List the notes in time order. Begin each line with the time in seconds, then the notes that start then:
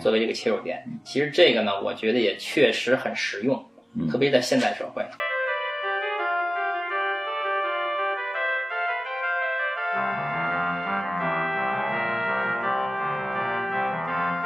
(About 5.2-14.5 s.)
5.29 C5
5.47 B4 D5
5.83 G4
6.01 G#4
6.19 F4 F5
6.55 G4
6.73 F4
6.90 G4 D5
7.26 A4
7.44 G4
7.63 F4
7.97 G4
8.16 B4
8.34 C5 E5
8.70 A4 F5
8.88 B4
9.05 C5 G5
9.23 F5
9.41 E5
9.58 D5
9.76 A4 F5
9.94 C2 C3
10.13 D2 D3
10.31 E2 E3
10.48 F2 F3
10.85 G2 G3
11.02 F2 F3
11.19 E2 E3 G4 E5
11.54 C2 C3
11.71 C#2 C#3
11.90 A#1 A#2 A#4
12.26 C2 C3
12.44 A#1 A#2
12.62 C2 C3 G4 D5
12.98 D2 D3 C5
13.16 C2 C3
13.34 A#1 A#2 D5
13.71 C2 C3 E5
13.89 E2 E3
14.06 F2 F3 A4 F5
14.42 D2 D3 A#4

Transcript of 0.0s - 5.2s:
作为这个切入点。其实这个呢，我觉得也确实很实用，嗯。特别在现代社会